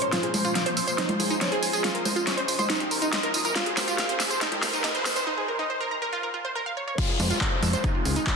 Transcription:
0.02 synth arpeggio sound C#5, closed hi-hat
0.12 synth arpeggio sound F4, snare, closed hi-hat, tambourine, riser
0.23 synth arpeggio sound G#4, closed hi-hat
0.34 synth arpeggio sound C5, open hi-hat, tambourine, high conga
0.45 synth arpeggio sound F4, closed hi-hat, tambourine
0.55 synth arpeggio sound F5, snare, closed hi-hat, tambourine
0.66 synth arpeggio sound C5, closed hi-hat
0.77 synth arpeggio sound E6, open hi-hat, tambourine
0.87 synth arpeggio sound C5, closed hi-hat, tambourine
0.98 synth arpeggio sound D#4, snare, closed hi-hat, tambourine
1.09 synth arpeggio sound F4, closed hi-hat, high conga
1.20 synth arpeggio sound G#4, open hi-hat, tambourine, high conga
1.30 synth arpeggio sound D#4, closed hi-hat, tambourine
1.41 synth arpeggio sound C#5, snare, closed hi-hat, tambourine
1.52 synth arpeggio sound G#4, closed hi-hat
1.63 synth arpeggio sound G#5, open hi-hat, tambourine
1.73 synth arpeggio sound G#4, closed hi-hat, tambourine
1.84 synth arpeggio sound F4, snare, closed hi-hat, tambourine
1.95 synth arpeggio sound A#4, closed hi-hat
2.05 synth arpeggio sound C5, open hi-hat, tambourine, high conga
2.16 synth arpeggio sound F4, closed hi-hat, tambourine
2.27 synth arpeggio sound C#5, snare, closed hi-hat, tambourine
2.37 synth arpeggio sound C5, closed hi-hat
2.48 synth arpeggio sound C6, open hi-hat, tambourine
2.59 synth arpeggio sound C5, closed hi-hat, tambourine, high conga
2.70 synth arpeggio sound D#4, snare, closed hi-hat, tambourine
2.80 synth arpeggio sound G4, closed hi-hat
2.91 synth arpeggio sound A#4, open hi-hat, tambourine
3.02 synth arpeggio sound D#4, closed hi-hat, tambourine
3.13 synth arpeggio sound D#5, snare, closed hi-hat, tambourine
3.23 synth arpeggio sound A#4, closed hi-hat
3.34 synth arpeggio sound D#6, open hi-hat, tambourine
3.45 synth arpeggio sound A#4, closed hi-hat, tambourine
3.55 synth arpeggio sound F4, snare, closed hi-hat, tambourine
3.66 synth arpeggio sound G#4, closed hi-hat
3.77 synth arpeggio sound C5, snare, open hi-hat, tambourine, high conga
3.88 synth arpeggio sound F4, closed hi-hat, tambourine
3.98 synth arpeggio sound F5, snare, closed hi-hat, tambourine
4.09 synth arpeggio sound C5, closed hi-hat
4.20 synth arpeggio sound E6, snare, open hi-hat, tambourine
4.30 synth arpeggio sound C5, closed hi-hat, tambourine
4.41 synth arpeggio sound D#4, snare, closed hi-hat, tambourine
4.52 synth arpeggio sound G4, closed hi-hat, high conga
4.63 synth arpeggio sound C5, snare, open hi-hat, tambourine, high conga
4.73 synth arpeggio sound D#4, closed hi-hat, tambourine
4.84 synth arpeggio sound D#5, snare, closed hi-hat, tambourine
4.95 synth arpeggio sound C5, closed hi-hat
5.05 synth arpeggio sound D#6, snare, open hi-hat, tambourine
5.16 synth arpeggio sound C5, closed hi-hat, tambourine
5.27 synth arpeggio sound D#4
5.38 synth arpeggio sound G#4
5.48 synth arpeggio sound A#4
5.59 synth arpeggio sound D#4
5.70 synth arpeggio sound C5
5.80 synth arpeggio sound A#4
5.91 synth arpeggio sound A#5
6.02 synth arpeggio sound A#4
6.13 synth arpeggio sound F4
6.23 synth arpeggio sound A#4
6.34 synth arpeggio sound F4
6.45 synth arpeggio sound C5
6.55 synth arpeggio sound A#4
6.66 synth arpeggio sound F5
6.77 synth arpeggio sound C#5
6.88 synth arpeggio sound C#5
6.98 ambient pad G#3 F4, synth arpeggio sound F4, kick, closed hi-hat, crash, tambourine, downlifter
7.09 synth arpeggio sound G#4
7.20 analog synth bass F2, synth arpeggio sound C5, open hi-hat, tambourine, high conga
7.30 synth arpeggio sound F4, closed hi-hat, tambourine
7.41 synth arpeggio sound F5, kick, clap, closed hi-hat, tambourine
7.52 synth arpeggio sound C5
7.63 analog synth bass F2, synth arpeggio sound E6, open hi-hat, tambourine, high conga
7.73 synth arpeggio sound C5, closed hi-hat, tambourine
7.84 ambient pad C#3, synth arpeggio sound D#4, kick, closed hi-hat, tambourine
7.95 synth arpeggio sound F4
8.05 analog synth bass C#2, synth arpeggio sound G#4, open hi-hat, tambourine
8.16 synth arpeggio sound D#4, closed hi-hat, tambourine
8.27 synth arpeggio sound C#5, kick, clap, closed hi-hat, tambourine

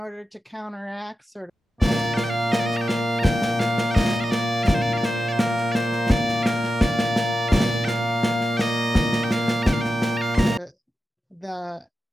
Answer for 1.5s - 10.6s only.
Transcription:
1.81 bagpipes A#2 A#3 D5, concert bass drum, snare
2.14 bagpipes F5 G5, snare
2.24 bagpipes G5
2.30 bagpipes F5
2.52 bagpipes D#5, snare
2.60 bagpipes D5
2.66 bagpipes D#5
2.71 snare
2.77 bagpipes A#5
2.81 bagpipes G5
2.88 bagpipes F5, snare
3.19 bagpipes A#5
3.23 bagpipes G5, concert bass drum, snare
3.42 snare
3.60 bagpipes F5, snare
3.78 snare
3.91 bagpipes D#5 G5
3.96 concert bass drum, snare
4.14 snare
4.20 bagpipes D#5 F5
4.31 bagpipes D5, snare
4.63 bagpipes D5 F5
4.68 concert bass drum, snare
4.74 bagpipes C5
4.82 bagpipes D5
4.93 bagpipes F5
4.97 bagpipes D5
5.03 bagpipes C5, snare
5.28 bagpipes C5 D5
5.39 bagpipes A#4, snare
5.57 snare
5.72 bagpipes C5 D5, snare
5.92 snare
6.10 bagpipes D5, concert bass drum, snare
6.29 snare
6.43 bagpipes A#4 F5, snare
6.64 snare
6.81 bagpipes D5, concert bass drum, snare
6.99 snare
7.16 snare
7.48 bagpipes D5 F5, concert bass drum, snare
7.85 bagpipes F5 G5, snare
8.23 snare
8.41 snare
8.57 bagpipes D#5 G5, snare
8.95 concert bass drum, snare
9.13 snare
9.24 bagpipes G5
9.31 bagpipes F5, snare
9.48 snare
9.63 bagpipes A#5, concert bass drum, snare
9.67 bagpipes G5
9.73 bagpipes F5
9.81 bagpipes G5, snare
10.02 snare
10.17 bagpipes A#5
10.21 bagpipes F5
10.35 bagpipes C6, concert bass drum, snare
10.39 bagpipes A#5

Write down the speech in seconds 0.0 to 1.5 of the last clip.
order to counteract sort